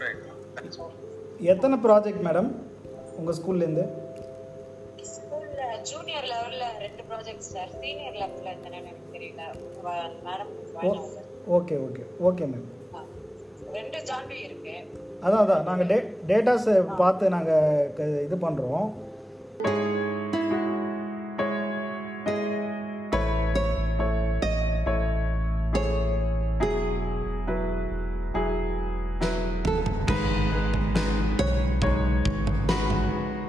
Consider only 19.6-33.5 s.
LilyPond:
<<
  \new Staff \with { instrumentName = "Nylon-string guitar" } { \time 4/4 \key gis \phrygian \tempo 4 = 69 gis'8. e'4. r8. gis'4 | b'8 cis''4 dis''4 r8 cis''4 | gis'2. r8 a'8 | b'4. cis''4. b'4 | }
  \new Staff \with { instrumentName = "Grand piano" } { \time 4/4 \key gis \phrygian <gis e' cis''>4 <gis e' fis'>4 <gis e' cis''>4 <gis e' dis''>4 | <a e' cis''>4 <a e' cis''>4 <a e' cis''>4 <a e' gis'>4 | <fis e' gis'>4 <fis e' b'>4 <fis e' gis'>4 <fis e' b'>4 | <gis dis' b'>8 <gis dis' b'>8 <gis dis' b'>4 <gis dis' cis''>4 <gis dis' fis'>4 | }
  \new Staff \with { instrumentName = "Grand piano" } { \clef bass \time 4/4 \key gis \phrygian gis,4. r2 r8 | r1 | b,4. r2 r8 | <gis, dis>4. r2 r8 | }
  \new Staff \with { instrumentName = "Sub bass" } { \clef bass \time 4/4 \key gis \phrygian r1 | a,,8. a,,8. a,,8 a,,2 | e,,8. e,,8. e,,8 e,,2 | gis,,4. b,,4 gis,,4 r8 | }
  \new DrumStaff \with { instrumentName = "Drums" } \drummode { \time 4/4 r4 r4 r4 r4 | r4 r4 r4 r4 | r4 r4 r4 sn8 toml16 tomfh16 | <cymc bd tomfh>8. tomfh16 sn8 tomfh8 <bd tomfh>8 bd16 tomfh16 sn16 tomfh8. | }
>>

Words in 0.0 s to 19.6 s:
எத்தனை ப்ராஜெக்ட் மேடம் உங்க ஸ்கூல்ல இருந்து ஸ்கூல்ல ஜூனியர் லெவல்ல ரெண்டு ப்ராஜெக்ட் சார் சீனியர் லெவல்ல என்னன்னு எனக்கு தெரியல madam okay okay okay ma'am ரெண்டு ஜான்வி இருக்கு அதான் அதான் நாங்கள் டேட்டாஸ் பார்த்து நாங்கள் இது பண்ணுறோம்